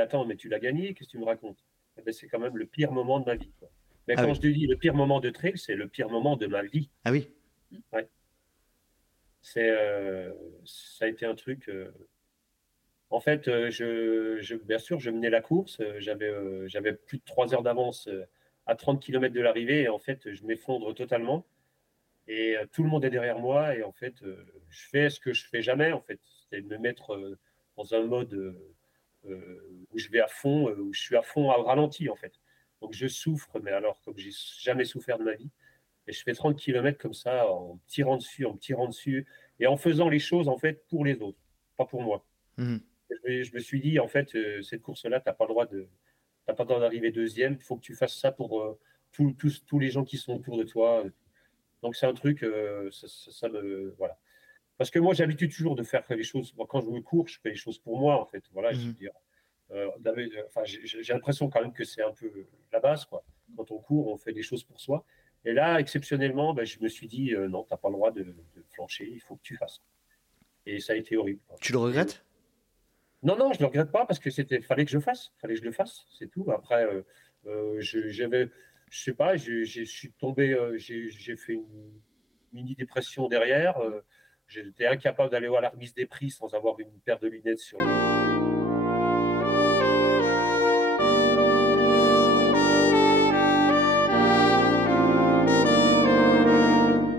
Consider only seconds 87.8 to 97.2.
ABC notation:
X:1
M:4/4
L:1/16
Q:1/4=77
K:Bb
V:1 name="Flugelhorn"
G3 z F4 d2 c2 B4 | d2 d2 d4 B2 A2 G2 d2 | G4 F3 B d2 c2 B3 z |]
V:2 name="Trumpet"
G3 z F4 d2 c2 B4 | d2 d2 d4 B2 A2 G2 d2 | G4 F3 B d2 c2 B3 z |]
V:3 name="French horn"
D2 E2 F2 z2 G4 F2 F2 | G8 G4 D4 | D8 E8 |]
V:4 name="Trombone"
B,2 z2 D12 | B,4 B,4 D4 D4 | B,2 C2 C4 B,8 |]
V:5 name="Bass trombone" clef=bass
B,,,12- B,,,2 z2 | G,,,16 | B,,,4 A,,,4 G,,,8 |]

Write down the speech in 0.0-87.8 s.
attends, mais tu l'as gagné, qu'est-ce que tu me racontes? Eh ben, C'est quand même le pire moment de ma vie. Mais ah quand je te dis le pire moment de trail, c'est le pire moment de ma vie. Ah oui Ouais. C'est, euh, ça a été un truc. Euh, en fait, je, je, bien sûr, je menais la course. J'avais, j'avais plus de trois heures d'avance à 30 km de l'arrivée et en fait, je m'effondre totalement. Et euh, tout le monde est derrière moi et en fait, euh, je fais ce que je fais jamais en fait, c'est de me mettre euh, dans un mode où je vais à fond, où je suis à fond à ralenti en fait. Donc je souffre, mais alors comme j'ai jamais souffert de ma vie. Et je fais 30 km comme ça, en tirant dessus, en tirant dessus, et en faisant les choses en fait pour les autres, pas pour moi. Mmh. Je, je, me suis dit en fait, cette course-là, tu n'as pas le droit de, n'as pas d'arriver deuxième. Il faut que tu fasses ça pour euh, tous, tous les gens qui sont autour de toi. Donc c'est un truc, euh, ça, me voilà. Parce que moi j'ai l'habitude toujours de faire les choses. quand je me cours, je fais les choses pour moi en fait. Voilà, je veux mhm. dire. Euh, enfin, j'ai l'impression quand même que c'est un peu la base quoi. Quand on court, on fait des choses pour soi. Et là, exceptionnellement, ben, je me suis dit non, tu n'as pas le droit de, de, flancher. Il faut que tu fasses. Et ça a été horrible. Tu le regrettes? Non, non, je ne le regrette pas parce que c'était, fallait que je fasse, fallait que je le fasse, c'est tout. Après, euh, euh j'avais, je sais pas, je suis tombé, euh, j'ai fait une mini dépression derrière. Euh, j'étais incapable d'aller voir la remise des prix sans avoir une paire de lunettes sur